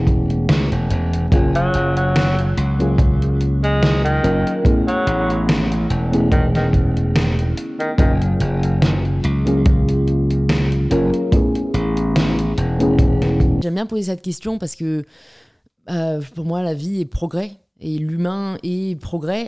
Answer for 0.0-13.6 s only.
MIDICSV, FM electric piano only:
0, 0, Header, 1, 2, 480
1, 0, Start_track
1, 0, Tempo, 833333
1, 761, Time_signature, 4, 2, 24, 8
1, 7844, End_track
2, 0, Start_track
2, 0, Title_t, "FM electric piano"
2, 0, Program_c, 0, 5
2, 0, Control_c, 0, 64, 127
2, 0, Note_on_c, 0, 57, 78
2, 0, Note_on_c, 0, 59, 74
2, 0, Note_on_c, 0, 61, 71
2, 0, Note_on_c, 0, 64, 72
2, 0, Note_on_c, 0, 68, 87
2, 732, Note_off_c, 0, 57, 0
2, 733, Note_off_c, 0, 59, 0
2, 736, Note_off_c, 0, 61, 0
2, 738, Note_off_c, 0, 64, 0
2, 740, Note_off_c, 0, 68, 0
2, 754, Note_on_c, 0, 54, 79
2, 758, Note_on_c, 0, 58, 76
2, 762, Note_on_c, 0, 61, 75
2, 766, Note_on_c, 0, 65, 78
2, 770, Control_c, 0, 64, 0
2, 771, Note_on_c, 0, 68, 94
2, 884, Control_c, 0, 64, 127
2, 1577, Note_off_c, 0, 54, 0
2, 1580, Note_off_c, 0, 58, 0
2, 1581, Note_off_c, 0, 61, 0
2, 1584, Note_off_c, 0, 65, 0
2, 1586, Note_off_c, 0, 68, 0
2, 1605, Note_on_c, 0, 54, 79
2, 1609, Note_on_c, 0, 58, 77
2, 1614, Note_on_c, 0, 61, 74
2, 1618, Note_on_c, 0, 65, 73
2, 1623, Note_on_c, 0, 68, 92
2, 2412, Note_off_c, 0, 54, 0
2, 2414, Note_off_c, 0, 58, 0
2, 2416, Note_off_c, 0, 61, 0
2, 2418, Note_off_c, 0, 65, 0
2, 2421, Note_off_c, 0, 68, 0
2, 2435, Note_on_c, 0, 54, 79
2, 2437, Note_on_c, 0, 58, 73
2, 2439, Note_on_c, 0, 61, 76
2, 2441, Note_on_c, 0, 65, 71
2, 2444, Note_on_c, 0, 70, 87
2, 2652, Note_off_c, 0, 54, 0
2, 2653, Note_off_c, 0, 58, 0
2, 2654, Note_off_c, 0, 61, 0
2, 2655, Note_off_c, 0, 65, 0
2, 2657, Note_off_c, 0, 70, 0
2, 2671, Note_on_c, 0, 57, 78
2, 2675, Note_on_c, 0, 59, 73
2, 2679, Note_on_c, 0, 61, 73
2, 2684, Note_on_c, 0, 64, 73
2, 2687, Note_on_c, 0, 68, 91
2, 2688, Control_c, 0, 64, 0
2, 2782, Control_c, 0, 64, 127
2, 3496, Note_off_c, 0, 57, 0
2, 3498, Note_off_c, 0, 59, 0
2, 3500, Note_off_c, 0, 61, 0
2, 3502, Note_off_c, 0, 64, 0
2, 3504, Note_off_c, 0, 68, 0
2, 3524, Note_on_c, 0, 57, 83
2, 3529, Note_on_c, 0, 59, 73
2, 3533, Note_on_c, 0, 61, 72
2, 3538, Note_on_c, 0, 64, 73
2, 3541, Note_on_c, 0, 68, 85
2, 4571, Note_off_c, 0, 57, 0
2, 4574, Note_off_c, 0, 59, 0
2, 4576, Note_off_c, 0, 61, 0
2, 4578, Note_off_c, 0, 64, 0
2, 4580, Note_off_c, 0, 68, 0
2, 4594, Note_on_c, 0, 54, 86
2, 4597, Note_on_c, 0, 58, 77
2, 4604, Note_on_c, 0, 61, 79
2, 4607, Note_on_c, 0, 65, 77
2, 4610, Control_c, 0, 64, 0
2, 4612, Note_on_c, 0, 68, 93
2, 4698, Control_c, 0, 64, 127
2, 5418, Note_off_c, 0, 54, 0
2, 5419, Note_off_c, 0, 58, 0
2, 5422, Note_off_c, 0, 61, 0
2, 5424, Note_off_c, 0, 65, 0
2, 5426, Note_off_c, 0, 68, 0
2, 5443, Note_on_c, 0, 54, 77
2, 5447, Note_on_c, 0, 58, 76
2, 5451, Note_on_c, 0, 61, 75
2, 5457, Note_on_c, 0, 65, 73
2, 5461, Note_on_c, 0, 68, 91
2, 6251, Note_off_c, 0, 54, 0
2, 6252, Note_off_c, 0, 58, 0
2, 6255, Note_off_c, 0, 61, 0
2, 6258, Note_off_c, 0, 65, 0
2, 6260, Note_off_c, 0, 68, 0
2, 6278, Note_on_c, 0, 54, 82
2, 6281, Note_on_c, 0, 58, 76
2, 6281, Note_on_c, 0, 61, 74
2, 6284, Note_on_c, 0, 65, 78
2, 6287, Note_on_c, 0, 70, 93
2, 6494, Note_off_c, 0, 54, 0
2, 6495, Note_off_c, 0, 58, 0
2, 6495, Note_off_c, 0, 61, 0
2, 6497, Note_off_c, 0, 65, 0
2, 6498, Note_off_c, 0, 70, 0
2, 6514, Note_on_c, 0, 57, 84
2, 6517, Note_on_c, 0, 59, 73
2, 6523, Note_on_c, 0, 61, 74
2, 6526, Note_on_c, 0, 64, 72
2, 6528, Control_c, 0, 64, 0
2, 6529, Note_on_c, 0, 68, 93
2, 6632, Control_c, 0, 64, 127
2, 7337, Note_off_c, 0, 57, 0
2, 7339, Note_off_c, 0, 59, 0
2, 7342, Note_off_c, 0, 61, 0
2, 7343, Note_off_c, 0, 64, 0
2, 7345, Note_off_c, 0, 68, 0
2, 7365, Note_on_c, 0, 57, 80
2, 7369, Note_on_c, 0, 59, 73
2, 7373, Note_on_c, 0, 61, 78
2, 7378, Note_on_c, 0, 64, 75
2, 7381, Note_on_c, 0, 68, 89
2, 7844, Note_off_c, 0, 57, 0
2, 7844, Note_off_c, 0, 59, 0
2, 7844, Note_off_c, 0, 61, 0
2, 7844, Note_off_c, 0, 64, 0
2, 7844, Note_off_c, 0, 68, 0
2, 7844, End_track
0, 0, End_of_file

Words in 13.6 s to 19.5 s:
J'aime bien poser cette question parce que euh, pour moi, la vie est progrès et l'humain est progrès.